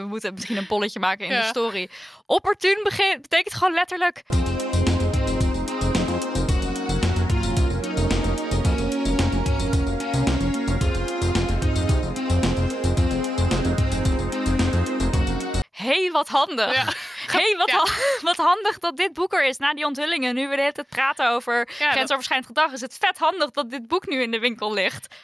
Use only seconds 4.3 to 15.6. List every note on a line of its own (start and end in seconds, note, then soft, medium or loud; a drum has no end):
4.30 4.42 F2 loud
4.30 6.45 G#3 medium
4.30 6.45 C4 medium
4.30 5.91 C4 medium
4.30 5.03 C4 medium
4.30 6.47 D#4 medium
4.30 5.91 F4 medium
4.30 5.91 G#4 medium
4.30 5.03 C5 loud
4.30 5.91 C5 loud
4.30 kick loud
4.30 closed hi-hat medium
4.30 tambourine medium
4.46 4.56 F1 medium
4.46 closed hi-hat soft
4.46 tambourine soft
4.60 closed hi-hat medium
4.73 4.83 F1 medium
4.73 closed hi-hat medium
4.73 tambourine medium
4.87 4.96 F1 loud
4.87 snare loud
4.87 closed hi-hat medium
4.87 tambourine medium
5.00 5.10 F1 medium
5.00 closed hi-hat soft
5.00 tambourine soft
5.13 5.50 C4 medium
5.13 5.50 C5 medium
5.13 kick loud
5.13 closed hi-hat medium
5.13 mid tom medium
5.27 5.37 F1 medium
5.27 closed hi-hat medium
5.27 tambourine medium
5.41 5.50 F1 loud
5.41 kick loud
5.41 closed hi-hat medium
5.41 tambourine medium
5.54 5.64 F1 medium
5.54 tambourine soft
5.68 6.38 C4 loud
5.68 6.38 C5 loud
5.68 closed hi-hat medium
5.81 5.91 F1 medium
5.81 closed hi-hat medium
5.81 tambourine medium
5.95 6.04 F1 loud
5.95 6.18 C4 medium
5.95 6.18 F4 medium
5.95 6.18 G#4 medium
5.95 6.18 C5 medium
5.95 snare loud
5.95 closed hi-hat medium
5.95 tambourine medium
6.08 6.18 F2 medium
6.08 closed hi-hat soft
6.08 tambourine soft
6.22 6.45 C4 medium
6.22 6.45 F4 medium
6.22 6.45 G#4 medium
6.22 6.45 A#4 medium
6.22 closed hi-hat medium
6.35 6.45 F1 medium
6.35 closed hi-hat medium
6.35 tambourine medium
6.49 6.58 F1 loud
6.49 8.08 F#3 medium
6.49 8.63 F#3 medium
6.49 8.08 A#3 medium
6.49 8.08 C#4 medium
6.49 10.77 C#4 medium
6.49 7.19 F#4 loud
6.49 8.08 A#4 loud
6.49 10.77 A#4 medium
6.49 7.19 F#5 loud
6.49 kick loud
6.49 closed hi-hat medium
6.49 tambourine soft
6.62 6.72 F1 medium
6.62 closed hi-hat soft
6.62 tambourine soft
6.76 closed hi-hat medium
6.89 6.99 F1 medium
6.89 closed hi-hat medium
6.89 tambourine medium
7.03 7.12 F1 loud
7.03 snare loud
7.03 closed hi-hat medium
7.03 tambourine soft
7.16 7.26 F1 medium
7.16 closed hi-hat soft
7.16 tambourine soft
7.30 7.67 F4 medium
7.30 7.66 F5 loud
7.30 kick loud
7.30 closed hi-hat medium
7.30 mid tom medium
7.43 7.53 F1 medium
7.43 closed hi-hat medium
7.43 tambourine medium
7.57 7.66 C2 loud
7.57 kick loud
7.57 closed hi-hat medium
7.57 tambourine soft
7.70 7.80 F1 medium
7.70 tambourine soft
7.84 8.54 D#4 medium
7.84 8.54 D#5 loud
7.84 closed hi-hat medium
7.97 8.07 F1 medium
7.97 closed hi-hat medium
7.97 tambourine medium
8.11 8.20 F1 loud
8.11 8.35 A#3 medium
8.11 8.35 C#4 medium
8.11 8.35 F#4 medium
8.11 8.35 A#4 medium
8.11 snare loud
8.11 closed hi-hat medium
8.11 tambourine medium
8.24 8.34 F1 medium
8.24 closed hi-hat soft
8.24 tambourine soft
8.38 8.62 A#3 medium
8.38 8.62 C#4 medium
8.38 8.62 F#4 medium
8.38 8.62 G#4 medium
8.38 closed hi-hat medium
8.51 8.61 F1 medium
8.51 closed hi-hat medium
8.51 tambourine medium
8.65 8.75 F2 loud
8.65 10.24 A#3 medium
8.65 9.35 C#4 loud
8.65 10.24 C#4 medium
8.65 10.24 F#4 medium
8.65 10.24 A#4 loud
8.65 9.35 C#5 loud
8.65 12.93 F5 medium
8.65 kick loud
8.65 closed hi-hat medium
8.65 tambourine soft
8.78 8.88 F1 medium
8.78 closed hi-hat soft
8.78 tambourine soft
8.92 closed hi-hat medium
9.05 9.15 F1 medium
9.05 closed hi-hat medium
9.05 tambourine medium
9.19 9.29 F1 loud
9.19 snare loud
9.19 closed hi-hat medium
9.19 tambourine soft
9.32 9.42 F1 medium
9.32 closed hi-hat soft
9.32 tambourine soft
9.46 9.83 C#4 medium
9.46 9.83 C#5 medium
9.46 kick loud
9.46 closed hi-hat medium
9.46 mid tom medium
9.59 9.69 F1 medium
9.59 closed hi-hat medium
9.59 tambourine medium
9.73 9.83 F1 loud
9.73 kick loud
9.73 closed hi-hat medium
9.73 tambourine soft
9.86 9.96 F1 medium
9.86 tambourine soft
10.00 10.70 C#4 medium
10.00 10.70 C#5 loud
10.00 closed hi-hat medium
10.14 10.23 C2 medium
10.14 closed hi-hat medium
10.14 tambourine medium
10.27 10.37 C2 loud
10.27 snare loud
10.27 closed hi-hat medium
10.27 tambourine soft
10.40 10.50 F1 medium
10.40 closed hi-hat soft
10.40 tambourine soft
10.54 10.78 A#3 medium
10.54 10.78 C#4 medium
10.54 10.78 F#4 medium
10.54 10.78 A#4 loud
10.54 closed hi-hat medium
10.67 10.77 F1 medium
10.67 closed hi-hat medium
10.67 tambourine medium
10.81 10.91 F1 loud
10.81 15.10 G#3 medium
10.81 12.40 C4 medium
10.81 15.10 C4 medium
10.81 12.40 F4 medium
10.81 11.52 F4 loud
10.81 12.40 G#4 medium
10.81 12.40 C5 loud
10.81 11.51 F5 loud
10.81 kick loud
10.81 closed hi-hat medium
10.81 tambourine soft
10.95 11.04 F1 medium
10.95 closed hi-hat soft
10.95 tambourine soft
11.08 closed hi-hat medium
11.22 11.31 F1 medium
11.22 closed hi-hat medium
11.22 tambourine medium
11.35 11.45 F1 loud
11.35 snare loud
11.35 closed hi-hat medium
11.35 tambourine soft
11.49 11.58 F1 medium
11.49 closed hi-hat soft
11.49 tambourine soft
11.62 11.99 D#4 medium
11.62 11.99 D#5 medium
11.62 kick loud
11.62 closed hi-hat medium
11.62 mid tom medium
11.76 11.85 F1 medium
11.76 closed hi-hat medium
11.76 tambourine medium
11.89 11.99 C2 loud
11.89 kick loud
11.89 closed hi-hat medium
11.89 tambourine soft
12.03 12.12 F1 medium
12.03 tambourine soft
12.16 12.87 C4 loud
12.16 12.87 C5 loud
12.16 closed hi-hat medium
12.30 12.39 F1 medium
12.30 closed hi-hat soft
12.30 tambourine medium
12.43 12.53 F1 loud
12.43 12.67 C4 medium
12.43 12.67 F4 medium
12.43 12.67 G#4 medium
12.43 12.67 C5 medium
12.43 snare loud
12.43 closed hi-hat medium
12.43 tambourine soft
12.57 12.67 F1 medium
12.57 closed hi-hat soft
12.57 tambourine soft
12.70 12.94 C4 medium
12.70 12.94 F4 medium
12.70 12.94 G#4 medium
12.70 12.94 A#4 medium
12.70 closed hi-hat medium
12.84 12.94 F1 medium
12.84 closed hi-hat medium
12.84 tambourine medium
12.97 13.07 F2 loud
12.97 14.56 C4 medium
12.97 13.68 C4 medium
12.97 15.11 D#4 medium
12.97 14.56 F4 medium
12.97 14.56 G#4 medium
12.97 14.56 C5 loud
12.97 13.68 C5 loud
12.97 kick loud
12.97 closed hi-hat medium
12.97 tambourine medium
13.11 13.21 F1 medium
13.11 closed hi-hat soft
13.11 tambourine soft
13.24 closed hi-hat medium
13.38 13.48 F1 medium
13.38 closed hi-hat soft
13.38 tambourine medium
13.51 13.61 F1 loud
13.51 snare loud
13.51 closed hi-hat medium
13.51 tambourine medium
13.65 13.75 F1 medium
13.65 closed hi-hat soft
13.65 tambourine soft
13.78 14.15 C4 medium
13.78 14.15 C5 medium
13.78 kick loud
13.78 closed hi-hat medium
13.78 mid tom medium
13.92 14.02 F1 medium
13.92 closed hi-hat medium
13.92 tambourine medium
14.05 14.15 F1 loud
14.05 kick loud
14.05 closed hi-hat medium
14.05 tambourine medium
14.19 14.29 F1 medium
14.19 tambourine soft
14.32 15.03 C4 loud
14.32 15.03 C5 loud
14.32 closed hi-hat medium
14.46 14.56 F1 medium
14.46 closed hi-hat medium
14.46 tambourine medium
14.59 14.69 F1 loud
14.59 14.83 C4 medium
14.59 14.83 F4 medium
14.59 14.83 G#4 medium
14.59 14.83 C5 medium
14.59 snare loud
14.59 closed hi-hat medium
14.59 tambourine soft
14.73 14.83 F2 medium
14.73 closed hi-hat soft
14.73 tambourine soft
14.86 15.10 C4 medium
14.86 15.10 F4 medium
14.86 15.10 G#4 medium
14.86 15.10 A#4 medium
14.86 closed hi-hat medium
15.00 15.10 F1 medium
15.00 closed hi-hat medium
15.00 tambourine medium
15.13 15.23 F1 loud
15.13 15.62 F#3 medium
15.13 15.62 A#3 medium
15.13 15.62 C#4 medium
15.13 15.62 F#4 loud
15.13 15.62 A#4 loud
15.13 15.62 F#5 loud
15.13 kick loud
15.13 closed hi-hat medium
15.13 tambourine medium
15.27 15.37 F1 medium
15.27 closed hi-hat soft
15.27 tambourine soft
15.41 closed hi-hat medium
15.54 15.62 F1 medium
15.54 closed hi-hat medium
15.54 tambourine medium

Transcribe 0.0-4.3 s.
We moeten misschien een polletje maken in Ja. de story. Opportun betekent gewoon letterlijk...